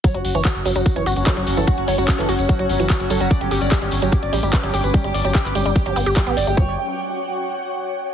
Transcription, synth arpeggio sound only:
X:1
M:4/4
L:1/16
Q:1/4=147
K:Glyd
V:1 name="Synth arpeggio sound" clef=bass
F, F, z E, F z F, F, z E, F z F, F, z E, | F z F, F, z E, F z F, F, z E, F z F, F, | z F, G z G, G, z F, G z G, G, z F, G z | G, G, z F, G z G, G, z F, B, G G, B, z A, |
F,2 z12 z2 |]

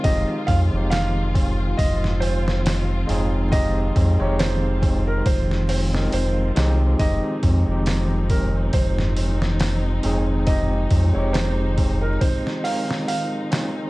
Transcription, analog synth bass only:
X:1
M:4/4
L:1/16
Q:"Swing 16ths" 1/4=69
K:Fm
V:1 name="Analog synth bass" clef=bass
F,,, z F,, F,,,4- F,,, F,,,6 F,,,2- | F,,,2 F,, F,,,4- F,,, F,,,4 F,,,2 C,,2 | F,,, z F,, F,,,4- F,,, F,,,6 F,,,2- | F,,,2 F,, F,,,4- F,,, z8 |]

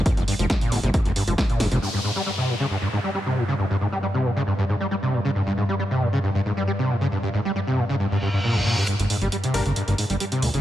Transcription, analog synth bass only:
X:1
M:4/4
L:1/16
Q:1/4=136
K:none
V:1 name="Analog synth bass" clef=bass
z F,,, z F,,, z2 G,,, G,,, z F,,, z F,,, z2 F,,, F,,, | z16 | z16 | z16 |
z16 | z G,,, z G,,, z2 G,,, G,,, z G,,, z G,,, z2 D,, G,,, |]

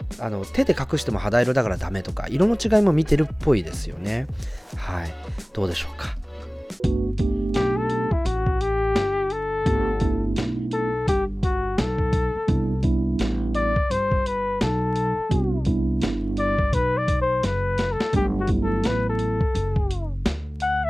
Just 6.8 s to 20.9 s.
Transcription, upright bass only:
X:1
M:4/4
L:1/16
Q:"Swing 16ths" 1/4=85
K:G
V:1 name="Upright bass" clef=bass
G,,,4 B,,,3 z A,,,4 G,,,4 | G,,,4 B,,,4 G,,,4 B,,,3 z | C,,4 A,,,3 z G,,,4 B,,,3 z | C,,4 G,,,4 B,,,4 F,,,3 z |
G,,,4 A,,,3 z F,,,4 D,,4 |]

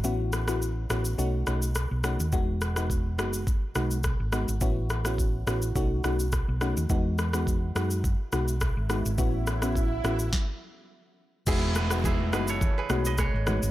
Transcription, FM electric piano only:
X:1
M:4/4
L:1/16
Q:"Swing 16ths" 1/4=105
K:E
V:1 name="FM electric piano"
[B,CEF]3 [B,CEF]3 [B,CEF]2 [A,CDF]2 [A,CDF]2 z2 [A,CDF]2 | [G,B,DF]3 [G,B,DF]3 [G,B,DF]2 z2 [G,B,DF]2 z2 [G,B,DF]2 | [B,CEF]3 [B,CEF]3 [B,CEF]2 [A,CDF]2 [A,CDF]2 z2 [A,CDF]2 | [G,B,DF]3 [G,B,DF]3 [G,B,DF]2 z2 [G,B,DF]2 z2 [G,B,DF]2 |
[B,CEF]3 [B,CEF]3 [B,CEF]2 z8 | [G,B,DF]3 [G,B,DF]3 [G,B,DF]2 z2 [G,B,DF]2 z2 [G,B,DF]2 |]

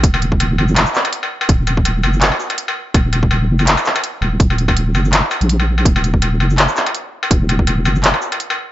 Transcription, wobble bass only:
X:1
M:4/4
L:1/16
Q:"Swing 16ths" 1/4=165
K:Ebm
V:1 name="Wobble bass" clef=bass
E,,,6 G,,,3 z6 z | E,,,6 G,,,3 z6 z | E,,,6 G,,,3 z4 z E,,,2 | E,,,6 G,,,3 z2 B,,,4- B,,, |
E,,,6 G,,,3 z6 z | E,,,6 G,,,3 z6 z |]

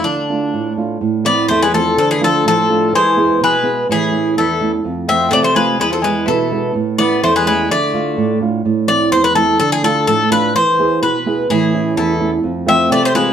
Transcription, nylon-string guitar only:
X:1
M:2/4
L:1/8
Q:1/4=126
K:none
V:1 name="Nylon-string guitar"
D, [A,DF] A,, [A,DF] | A,, [A,CE] E,, [A,CE] | D, [A,DF] A,, [A,DF] | E, [B,E^G] B,, [B,EG] |
A,, [A,^CE] E,, [A,CE] | F,, [A,CF] C, [A,CF] | E,, [^G,B,E] B,, [G,B,E] | A,, [A,^CE] E,, [A,CE] |
D, [A,DF] A,, [A,DF] | A,, [A,CE] E,, [A,CE] | D, [A,DF] A,, [A,DF] | E, [B,E^G] B,, [B,EG] |
A,, [A,^CE] E,, [A,CE] | F,, [A,CF] C, [A,CF] |]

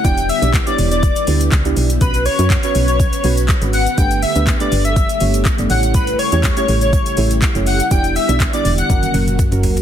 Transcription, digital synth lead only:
X:1
M:4/4
L:1/16
Q:1/4=122
K:Bm
V:1 name="Digital synth lead"
g2 e2 z d z d3 z6 | B2 c2 z c z c3 z4 f z | g2 e2 z d z e3 z4 f z | B2 c2 z c z c3 z4 f z |
g2 e2 z d z f3 z6 |]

